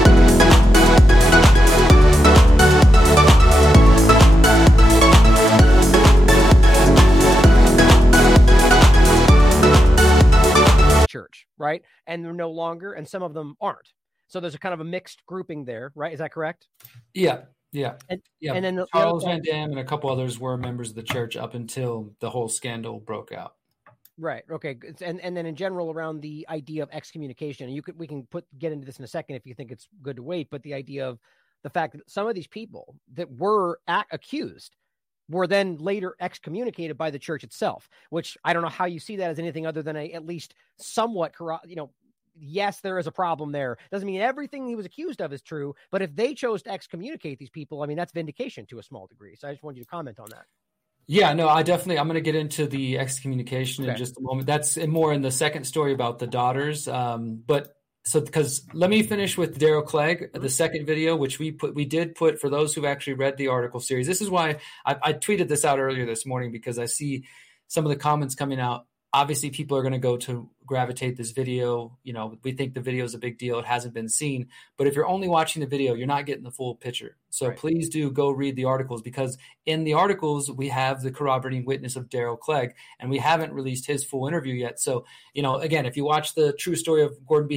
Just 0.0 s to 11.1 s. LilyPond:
<<
  \new Staff \with { instrumentName = "Synth pluck" } { \time 4/4 \key e \mixolydian \tempo 4 = 130 fis'''8 r16 gis'''16 r8 fis'''8 r16 gis'''8 fis'''16 r16 gis'''8. | d'''8 r16 e'''16 r8 fis'''8 r16 e'''8 d'''16 r16 e'''8. | cis'''8 r16 e'''16 r8 fis'''8 r16 e'''8 cis'''16 r16 e'''8. | fis'''8 r16 gis'''16 r8 a'''8 r16 gis'''8 r16 a'''4 |
fis'''8 r16 gis'''16 r8 fis'''8 r16 gis'''8 fis'''16 r16 gis'''8. | d'''8 r16 e'''16 r8 fis'''8 r16 e'''8 d'''16 r16 e'''8. | }
  \new Staff \with { instrumentName = "Supersaw synth" } { \time 4/4 \key e \mixolydian <e' fis' gis' b' fis''>8 r16 <e' fis' gis' b' gis''>16 r8 <e' fis' gis' b' fis''>8 r16 <e' fis' gis' b' gis''>8 <e' fis' gis' b' fis''>16 r16 <e' fis' gis' b' gis''>8. | <fis' a' d''>8 r16 <fis' a' e''>16 r8 <fis' a' fis''>8 r16 <fis' a' e''>8 <fis' a' d''>16 r16 <fis' a' e''>8. | <e' a' cis''>8 r16 <e' a' e''>16 r8 <e' a' fis''>8 r16 <e' a' e''>8 <e' a' cis''>16 r16 <e' a' e''>8. | <e' fis' a' cis'' fis''>8 r16 <e' fis' a' cis'' gis''>16 r8 <e' fis' a' cis'' a''>8 r16 <e' fis' a' cis'' gis''>8 r16 <e' fis' a' cis'' a''>4 |
<e' fis' b' fis''>8 r16 <e' fis' gis' b' gis''>16 r8 <e' fis' gis' b' fis''>8 r16 <e' fis' gis' b' gis''>8 <e' fis' gis' b' fis''>16 r16 <e' fis' gis' b' gis''>8. | <fis' a' d''>8 r16 <fis' a' e''>16 r8 <fis' a' fis''>8 r16 <fis' a' e''>8 <fis' a' d''>16 r16 <fis' a' e''>8. | }
  \new Staff \with { instrumentName = "Grand piano" } { \time 4/4 \key e \mixolydian <fis gis b e'>8. <fis gis b e'>8 r2 r8. | <fis a d' fis'>8. <fis a d' b'>2.~ <fis a d' b'>16 | <a, e a cis' e'>8. <a, e a cis' e'>8 r2 r8. | <fis a cis' e'>8. <fis a cis' gis'>2 <fis a cis' e'>4~ <fis a cis' e'>16 |
<fis gis b e'>8. <fis gis b e'>8 r2 r8. | <fis a d' fis'>8. <fis a d' b'>2.~ <fis a d' b'>16 | }
  \new Staff \with { instrumentName = "Detuned saw bass" } { \clef bass \time 4/4 \key e \mixolydian e,,8. e,,8. e,,8. e,,8 e,,8 e,,8. | d,8. d,8. d,8. d,8 d,8 d,8. | a,,8. a,,8. a,,8. a,,8 a,,8 a,8. | fis,,8. fis,,8. fis,,8. fis,,8. fis,,4 |
e,,8. e,,8. e,,8. e,,8 e,,8 e,,8. | d,8. d,8. d,8. d,8 d,8 d,8. | }
  \new DrumStaff \with { instrumentName = "Drums" } \drummode { \time 4/4 <hh bd>16 hh16 <hho cymr>16 hh16 <hc hh bd>16 hh16 <hho cymr>16 hh16 <hh bd>16 hh16 <hho cymr>16 hh16 <hc hh bd>16 hh16 <hho cymr>16 hh16 | <hh bd>16 hh16 <hho cymr>16 hh16 <hc hh bd>16 hh16 <hho cymr>16 hh16 <hh bd>16 hh16 <hho cymr>16 hh16 <hc hh bd>16 hh16 <hho cymr>16 hh16 | <hh bd>16 hh16 <hho cymr>16 hh16 <hc hh bd>16 hh16 <hho cymr>16 hh16 <hh bd>16 hh16 <hho cymr>16 hh16 <hc hh bd>16 hh16 <hho cymr>16 hh16 | <hh bd>16 hh16 <hho cymr>16 hh16 <hc hh bd>16 hh16 <hho cymr>16 hh16 <hh bd>16 hh16 <hho cymr>16 hh16 <hc hh bd>16 hh16 <hho cymr>16 hh16 |
<hh bd>16 hh16 <hho cymr>16 hh16 <hc hh bd>16 hh16 <hho cymr>16 hh16 <hh bd>16 hh16 <hho cymr>16 hh16 <hc hh bd>16 hh16 <hho cymr>16 hh16 | <hh bd>16 hh16 <hho cymr>16 hh16 <hc hh bd>16 hh16 <hho cymr>16 hh16 <hh bd>16 hh16 <hho cymr>16 hh16 <hc hh bd>16 hh16 <hho cymr>16 hh16 | }
>>